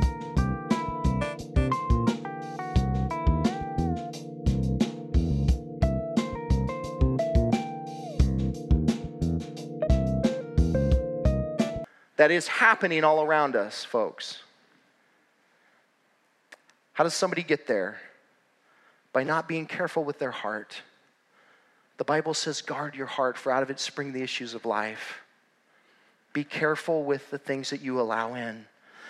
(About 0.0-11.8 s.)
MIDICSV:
0, 0, Header, 1, 7, 480
1, 0, Start_track
1, 0, Tempo, 680272
1, 18, Time_signature, 4, 2, 24, 8
1, 8357, End_track
2, 0, Start_track
2, 0, Title_t, "Clean electric guitar"
2, 0, Program_c, 0, 27
2, 0, Note_on_c, 0, 70, 89
2, 267, Note_off_c, 0, 70, 0
2, 270, Note_on_c, 0, 67, 82
2, 489, Note_off_c, 0, 67, 0
2, 500, Note_on_c, 0, 64, 74
2, 954, Note_off_c, 0, 64, 0
2, 1210, Note_on_c, 0, 72, 100
2, 1459, Note_on_c, 0, 70, 99
2, 1465, Note_off_c, 0, 72, 0
2, 1494, Note_off_c, 0, 70, 0
2, 1587, Note_on_c, 0, 67, 86
2, 1824, Note_off_c, 0, 67, 0
2, 1827, Note_on_c, 0, 66, 88
2, 2161, Note_off_c, 0, 66, 0
2, 2193, Note_on_c, 0, 64, 88
2, 2431, Note_on_c, 0, 67, 80
2, 2436, Note_off_c, 0, 64, 0
2, 2770, Note_off_c, 0, 67, 0
2, 2770, Note_on_c, 0, 65, 80
2, 2881, Note_off_c, 0, 65, 0
2, 4113, Note_on_c, 0, 76, 84
2, 4357, Note_off_c, 0, 76, 0
2, 4363, Note_on_c, 0, 72, 92
2, 4478, Note_off_c, 0, 72, 0
2, 4483, Note_on_c, 0, 70, 80
2, 4720, Note_on_c, 0, 72, 92
2, 4721, Note_off_c, 0, 70, 0
2, 5072, Note_off_c, 0, 72, 0
2, 5074, Note_on_c, 0, 76, 92
2, 5308, Note_off_c, 0, 76, 0
2, 5310, Note_on_c, 0, 79, 106
2, 5759, Note_off_c, 0, 79, 0
2, 6931, Note_on_c, 0, 75, 77
2, 6980, Note_off_c, 0, 75, 0
2, 6983, Note_on_c, 0, 76, 105
2, 7221, Note_on_c, 0, 72, 84
2, 7230, Note_off_c, 0, 76, 0
2, 7342, Note_off_c, 0, 72, 0
2, 7342, Note_on_c, 0, 70, 87
2, 7580, Note_off_c, 0, 70, 0
2, 7582, Note_on_c, 0, 72, 92
2, 7939, Note_on_c, 0, 75, 100
2, 7953, Note_off_c, 0, 72, 0
2, 8163, Note_off_c, 0, 75, 0
2, 8185, Note_on_c, 0, 76, 102
2, 8357, Note_off_c, 0, 76, 0
2, 8357, End_track
3, 0, Start_track
3, 0, Title_t, "Baritone saxophone"
3, 0, Program_c, 1, 67
3, 495, Note_on_c, 1, 64, 78
3, 574, Note_off_c, 1, 64, 0
3, 857, Note_on_c, 1, 62, 113
3, 935, Note_off_c, 1, 62, 0
3, 1102, Note_on_c, 1, 62, 108
3, 1178, Note_off_c, 1, 62, 0
3, 8173, Note_on_c, 1, 62, 82
3, 8252, Note_off_c, 1, 62, 0
3, 8357, End_track
4, 0, Start_track
4, 0, Title_t, "Tonewheel organ"
4, 0, Program_c, 2, 16
4, 0, Note_on_c, 2, 50, 74
4, 0, Note_on_c, 2, 52, 63
4, 0, Note_on_c, 2, 58, 61
4, 8357, Note_off_c, 2, 50, 0
4, 8357, Note_off_c, 2, 52, 0
4, 8357, Note_off_c, 2, 58, 0
4, 8357, End_track
5, 0, Start_track
5, 0, Title_t, "Fingered electric bass"
5, 0, Program_c, 3, 33
5, 261, Note_on_c, 3, 36, 86
5, 360, Note_off_c, 3, 36, 0
5, 741, Note_on_c, 3, 36, 88
5, 841, Note_off_c, 3, 36, 0
5, 1103, Note_on_c, 3, 48, 87
5, 1203, Note_off_c, 3, 48, 0
5, 1339, Note_on_c, 3, 46, 86
5, 1441, Note_off_c, 3, 46, 0
5, 1945, Note_on_c, 3, 36, 105
5, 2145, Note_off_c, 3, 36, 0
5, 2303, Note_on_c, 3, 39, 83
5, 2404, Note_off_c, 3, 39, 0
5, 2668, Note_on_c, 3, 40, 97
5, 2767, Note_off_c, 3, 40, 0
5, 3150, Note_on_c, 3, 36, 91
5, 3348, Note_off_c, 3, 36, 0
5, 3630, Note_on_c, 3, 40, 84
5, 3728, Note_off_c, 3, 40, 0
5, 3740, Note_on_c, 3, 37, 88
5, 3843, Note_off_c, 3, 37, 0
5, 4108, Note_on_c, 3, 36, 92
5, 4207, Note_off_c, 3, 36, 0
5, 4588, Note_on_c, 3, 36, 88
5, 4687, Note_off_c, 3, 36, 0
5, 4948, Note_on_c, 3, 48, 86
5, 5047, Note_off_c, 3, 48, 0
5, 5187, Note_on_c, 3, 46, 86
5, 5286, Note_off_c, 3, 46, 0
5, 5782, Note_on_c, 3, 36, 118
5, 5982, Note_off_c, 3, 36, 0
5, 6142, Note_on_c, 3, 39, 83
5, 6243, Note_off_c, 3, 39, 0
5, 6502, Note_on_c, 3, 40, 90
5, 6602, Note_off_c, 3, 40, 0
5, 6981, Note_on_c, 3, 36, 93
5, 7181, Note_off_c, 3, 36, 0
5, 7462, Note_on_c, 3, 40, 91
5, 7562, Note_off_c, 3, 40, 0
5, 7577, Note_on_c, 3, 37, 100
5, 7679, Note_off_c, 3, 37, 0
5, 7939, Note_on_c, 3, 36, 89
5, 8040, Note_off_c, 3, 36, 0
5, 8357, End_track
6, 0, Start_track
6, 0, Title_t, "Muted fingered electric bass strokes"
6, 622, Note_on_c, 9, 29, 53
6, 692, Note_off_c, 9, 29, 0
6, 987, Note_on_c, 9, 29, 45
6, 1058, Note_off_c, 9, 29, 0
6, 2547, Note_on_c, 9, 29, 53
6, 2617, Note_off_c, 9, 29, 0
6, 4463, Note_on_c, 9, 29, 52
6, 4534, Note_off_c, 9, 29, 0
6, 4824, Note_on_c, 9, 29, 45
6, 4895, Note_off_c, 9, 29, 0
6, 6377, Note_on_c, 9, 29, 55
6, 6448, Note_off_c, 9, 29, 0
6, 8295, Note_on_c, 9, 29, 54
6, 8357, Note_off_c, 9, 29, 0
6, 8357, End_track
7, 0, Start_track
7, 0, Title_t, "Drums"
7, 14, Note_on_c, 9, 42, 88
7, 16, Note_on_c, 9, 36, 125
7, 84, Note_off_c, 9, 42, 0
7, 87, Note_off_c, 9, 36, 0
7, 141, Note_on_c, 9, 38, 34
7, 212, Note_off_c, 9, 38, 0
7, 258, Note_on_c, 9, 36, 94
7, 262, Note_on_c, 9, 42, 65
7, 329, Note_off_c, 9, 36, 0
7, 333, Note_off_c, 9, 42, 0
7, 496, Note_on_c, 9, 42, 92
7, 499, Note_on_c, 9, 38, 106
7, 567, Note_off_c, 9, 42, 0
7, 569, Note_off_c, 9, 38, 0
7, 736, Note_on_c, 9, 42, 78
7, 739, Note_on_c, 9, 36, 77
7, 806, Note_off_c, 9, 42, 0
7, 810, Note_off_c, 9, 36, 0
7, 861, Note_on_c, 9, 42, 39
7, 862, Note_on_c, 9, 38, 32
7, 932, Note_off_c, 9, 38, 0
7, 932, Note_off_c, 9, 42, 0
7, 980, Note_on_c, 9, 42, 83
7, 1051, Note_off_c, 9, 42, 0
7, 1102, Note_on_c, 9, 36, 89
7, 1173, Note_off_c, 9, 36, 0
7, 1221, Note_on_c, 9, 42, 68
7, 1224, Note_on_c, 9, 38, 37
7, 1291, Note_off_c, 9, 42, 0
7, 1294, Note_off_c, 9, 38, 0
7, 1341, Note_on_c, 9, 36, 87
7, 1342, Note_on_c, 9, 42, 46
7, 1412, Note_off_c, 9, 36, 0
7, 1413, Note_off_c, 9, 42, 0
7, 1460, Note_on_c, 9, 42, 84
7, 1464, Note_on_c, 9, 38, 123
7, 1531, Note_off_c, 9, 42, 0
7, 1535, Note_off_c, 9, 38, 0
7, 1706, Note_on_c, 9, 46, 70
7, 1776, Note_off_c, 9, 46, 0
7, 1945, Note_on_c, 9, 36, 119
7, 1948, Note_on_c, 9, 42, 85
7, 2016, Note_off_c, 9, 36, 0
7, 2019, Note_off_c, 9, 42, 0
7, 2073, Note_on_c, 9, 38, 37
7, 2143, Note_off_c, 9, 38, 0
7, 2188, Note_on_c, 9, 42, 59
7, 2259, Note_off_c, 9, 42, 0
7, 2306, Note_on_c, 9, 36, 84
7, 2376, Note_off_c, 9, 36, 0
7, 2431, Note_on_c, 9, 42, 89
7, 2433, Note_on_c, 9, 38, 113
7, 2501, Note_off_c, 9, 42, 0
7, 2503, Note_off_c, 9, 38, 0
7, 2669, Note_on_c, 9, 42, 76
7, 2739, Note_off_c, 9, 42, 0
7, 2791, Note_on_c, 9, 38, 35
7, 2862, Note_off_c, 9, 38, 0
7, 2915, Note_on_c, 9, 42, 84
7, 2986, Note_off_c, 9, 42, 0
7, 3149, Note_on_c, 9, 36, 76
7, 3153, Note_on_c, 9, 42, 69
7, 3156, Note_on_c, 9, 38, 34
7, 3220, Note_off_c, 9, 36, 0
7, 3224, Note_off_c, 9, 42, 0
7, 3227, Note_off_c, 9, 38, 0
7, 3267, Note_on_c, 9, 42, 51
7, 3338, Note_off_c, 9, 42, 0
7, 3388, Note_on_c, 9, 42, 86
7, 3391, Note_on_c, 9, 38, 115
7, 3458, Note_off_c, 9, 42, 0
7, 3462, Note_off_c, 9, 38, 0
7, 3627, Note_on_c, 9, 46, 74
7, 3629, Note_on_c, 9, 36, 84
7, 3697, Note_off_c, 9, 46, 0
7, 3700, Note_off_c, 9, 36, 0
7, 3869, Note_on_c, 9, 36, 117
7, 3870, Note_on_c, 9, 42, 91
7, 3940, Note_off_c, 9, 36, 0
7, 3941, Note_off_c, 9, 42, 0
7, 4108, Note_on_c, 9, 36, 94
7, 4108, Note_on_c, 9, 42, 67
7, 4179, Note_off_c, 9, 36, 0
7, 4179, Note_off_c, 9, 42, 0
7, 4351, Note_on_c, 9, 42, 90
7, 4353, Note_on_c, 9, 38, 108
7, 4421, Note_off_c, 9, 42, 0
7, 4424, Note_off_c, 9, 38, 0
7, 4587, Note_on_c, 9, 42, 73
7, 4589, Note_on_c, 9, 36, 79
7, 4658, Note_off_c, 9, 42, 0
7, 4659, Note_off_c, 9, 36, 0
7, 4709, Note_on_c, 9, 42, 42
7, 4710, Note_on_c, 9, 38, 30
7, 4780, Note_off_c, 9, 38, 0
7, 4780, Note_off_c, 9, 42, 0
7, 4825, Note_on_c, 9, 42, 85
7, 4895, Note_off_c, 9, 42, 0
7, 4947, Note_on_c, 9, 36, 86
7, 5017, Note_off_c, 9, 36, 0
7, 5072, Note_on_c, 9, 42, 77
7, 5075, Note_on_c, 9, 38, 35
7, 5142, Note_off_c, 9, 42, 0
7, 5145, Note_off_c, 9, 38, 0
7, 5187, Note_on_c, 9, 36, 93
7, 5189, Note_on_c, 9, 42, 45
7, 5257, Note_off_c, 9, 36, 0
7, 5260, Note_off_c, 9, 42, 0
7, 5307, Note_on_c, 9, 42, 84
7, 5311, Note_on_c, 9, 38, 125
7, 5377, Note_off_c, 9, 42, 0
7, 5381, Note_off_c, 9, 38, 0
7, 5550, Note_on_c, 9, 46, 73
7, 5621, Note_off_c, 9, 46, 0
7, 5782, Note_on_c, 9, 42, 85
7, 5784, Note_on_c, 9, 36, 126
7, 5852, Note_off_c, 9, 42, 0
7, 5855, Note_off_c, 9, 36, 0
7, 5911, Note_on_c, 9, 38, 38
7, 5982, Note_off_c, 9, 38, 0
7, 6028, Note_on_c, 9, 42, 68
7, 6099, Note_off_c, 9, 42, 0
7, 6144, Note_on_c, 9, 36, 95
7, 6215, Note_off_c, 9, 36, 0
7, 6264, Note_on_c, 9, 42, 96
7, 6267, Note_on_c, 9, 38, 108
7, 6335, Note_off_c, 9, 42, 0
7, 6337, Note_off_c, 9, 38, 0
7, 6505, Note_on_c, 9, 42, 67
7, 6576, Note_off_c, 9, 42, 0
7, 6633, Note_on_c, 9, 38, 33
7, 6633, Note_on_c, 9, 42, 48
7, 6703, Note_off_c, 9, 42, 0
7, 6704, Note_off_c, 9, 38, 0
7, 6750, Note_on_c, 9, 42, 84
7, 6821, Note_off_c, 9, 42, 0
7, 6983, Note_on_c, 9, 36, 82
7, 6987, Note_on_c, 9, 42, 73
7, 6990, Note_on_c, 9, 38, 38
7, 7054, Note_off_c, 9, 36, 0
7, 7058, Note_off_c, 9, 42, 0
7, 7061, Note_off_c, 9, 38, 0
7, 7103, Note_on_c, 9, 42, 43
7, 7174, Note_off_c, 9, 42, 0
7, 7224, Note_on_c, 9, 42, 82
7, 7228, Note_on_c, 9, 38, 119
7, 7295, Note_off_c, 9, 42, 0
7, 7299, Note_off_c, 9, 38, 0
7, 7463, Note_on_c, 9, 36, 96
7, 7465, Note_on_c, 9, 46, 65
7, 7533, Note_off_c, 9, 36, 0
7, 7535, Note_off_c, 9, 46, 0
7, 7702, Note_on_c, 9, 36, 123
7, 7704, Note_on_c, 9, 42, 83
7, 7773, Note_off_c, 9, 36, 0
7, 7775, Note_off_c, 9, 42, 0
7, 7940, Note_on_c, 9, 36, 94
7, 7943, Note_on_c, 9, 42, 70
7, 8010, Note_off_c, 9, 36, 0
7, 8014, Note_off_c, 9, 42, 0
7, 8179, Note_on_c, 9, 42, 89
7, 8181, Note_on_c, 9, 38, 108
7, 8250, Note_off_c, 9, 42, 0
7, 8252, Note_off_c, 9, 38, 0
7, 8357, End_track
0, 0, End_of_file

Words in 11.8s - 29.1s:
that is happening all around us, folks. How does somebody get there? By not being careful with their heart. The Bible says, guard your heart, for out of it spring the issues of life. Be careful with the things that you allow in.